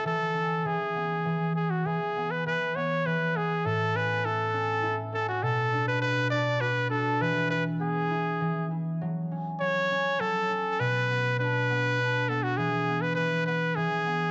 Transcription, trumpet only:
\new Staff \with { instrumentName = "Trumpet" } { \time 3/4 \key e \mixolydian \tempo 4 = 101 a'4 gis'4. gis'16 fis'16 | gis'8. b'16 b'8 cis''8 b'8 gis'8 | a'8 b'8 a'4. a'16 fis'16 | a'8. b'16 b'8 d''8 b'8 a'8 |
b'8 b'8 gis'4. r8 | r4 cis''4 a'4 | b'4 b'4. a'16 fis'16 | gis'8. b'16 b'8 b'8 gis'4 | }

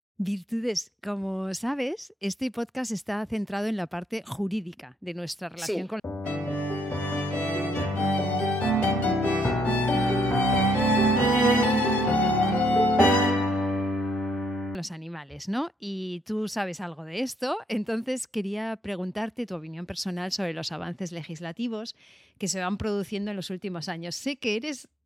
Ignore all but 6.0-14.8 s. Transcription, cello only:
\new Staff \with { instrumentName = "Cello" } { \clef bass \time 4/4 \key g \major \tempo 4 = 138 r8 e8 d4 d4 e4 | d8 g8 fis8 g8 a8 g8 fis8 e8 | r8 a8 g4 g4 a4 | b4 a4 fis8. g16 fis4 |
b8 r2. r8 | }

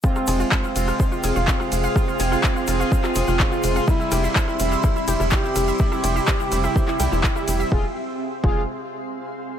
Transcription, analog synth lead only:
\new Staff \with { instrumentName = "Analog synth lead" } { \time 4/4 \key f \minor \tempo 4 = 125 c'4 c'2 c'4~ | c'1 | e'4 e'2 g'4~ | g'1 |
aes'8 r4 aes'8 r2 | }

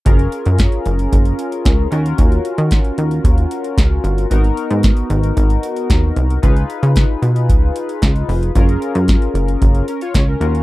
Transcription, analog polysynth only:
\new Staff \with { instrumentName = "Analog polysynth" } { \time 4/4 \key ges \major \tempo 4 = 113 << { r1 | r1 | r1 | r1 |
r2 r8 <des' bes'>16 <f' des''>8 <des' bes'>8 r16 | } \\ { <des' f' aes' bes'>2.~ <des' f' aes' bes'>8 <des' f' ges' bes'>8~ | <des' f' ges' bes'>1 | <ces' ees' ges' bes'>1 | <ees' f' aes' ces''>1 |
<des' f' aes' bes'>2~ <des' f' aes' bes'>8 r4 <des' f' ges' bes'>8 | } >> }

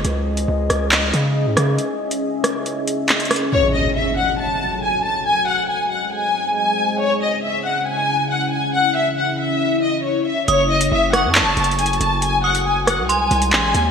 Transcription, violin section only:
\new Staff \with { instrumentName = "Violin section" } { \time 4/4 \key cis \minor \tempo 4 = 138 r1 | r1 | cis''8 dis''8 e''8 fis''8 a''4 gis''8 a''8 | gis''8 fis''8 gis''8 fis''8 gis''4 gis''4 |
cis''8 dis''8 e''8 fis''8 gis''4 fis''8 gis''8 | fis''8 e''8 fis''8 e''4 dis''8 cis''8 e''8 | cis''8 dis''8 e''8 fis''8 a''4 gis''8 a''8 | gis''8 fis''8 gis''8 fis''8 gis''4 gis''4 | }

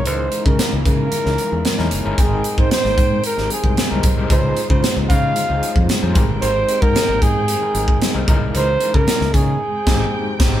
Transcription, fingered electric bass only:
\new Staff \with { instrumentName = "Fingered electric bass" } { \clef bass \time 4/4 \key aes \major \tempo 4 = 113 des,8 r16 des16 r16 des,16 des8 r16 des,16 r16 fes,16 r16 fes,16 ges,,16 g,,16 | aes,,8 r16 aes,16 r16 aes,,16 aes,8 r16 aes,,16 r16 c,16 r16 c,16 ces,16 c,16 | des,8 r16 des16 r16 des,16 des8 r16 des,16 r16 f,16 r16 f,16 aes,,16 g,,16 | aes,,8 r16 aes,16 r16 aes,,16 aes,8. r16 aes,,8 r16 c,16 des,16 c,16 |
des,8 r16 des16 r16 des,16 des8 r8 aes,,8 r8 aes,,8 | }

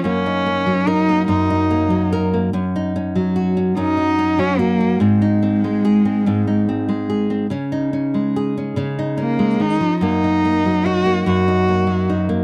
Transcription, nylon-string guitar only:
\new Staff \with { instrumentName = "Nylon-string guitar" } { \time 6/8 \key fis \major \tempo 4. = 48 << { ais16 dis'16 ais8 ais'16 ais16 ais16 dis'16 ais8 ais'16 ais16 | cis'16 dis'16 cis'8 fis'16 cis'16 cis'16 dis'16 cis'8 fis'16 cis'16 | bis16 dis'16 bis8 gis'16 bis16 bis16 dis'16 bis8 gis'16 bis16 | cis'16 dis'16 cis'8 gis'16 cis'16 cis'16 dis'16 cis'4 |
ais16 dis'16 ais8 dis'16 ais16 ais16 dis'16 ais8 dis'16 ais16 | } \\ { fis,8. fis8. fis,8. fis8. | fis,8. fis8. fis,8. fis8. | gis,8. gis8. gis,8. gis8. | cis8. gis8. cis8. gis16 dis16 eis16 |
fis,8. fis8. fis,8. fis8. | } >> }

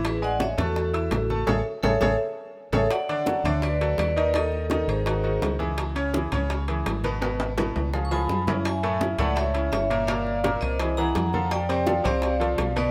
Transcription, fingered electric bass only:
\new Staff \with { instrumentName = "Fingered electric bass" } { \clef bass \time 4/4 \key d \lydian \tempo 4 = 167 a,,4. e,4. a,,4 | a,,8 r8 a,,8 a,,8 r4. a,,8 | r4. d,4. dis,4~ | dis,4. gis,,4. cis,4~ |
cis,4. cis,4. gis,,4~ | gis,,4. cis,4. fis,4~ | fis,4. cis,4. g,,4~ | g,,4. c,4. f,4~ |
f,4. c,4. b,,4 | }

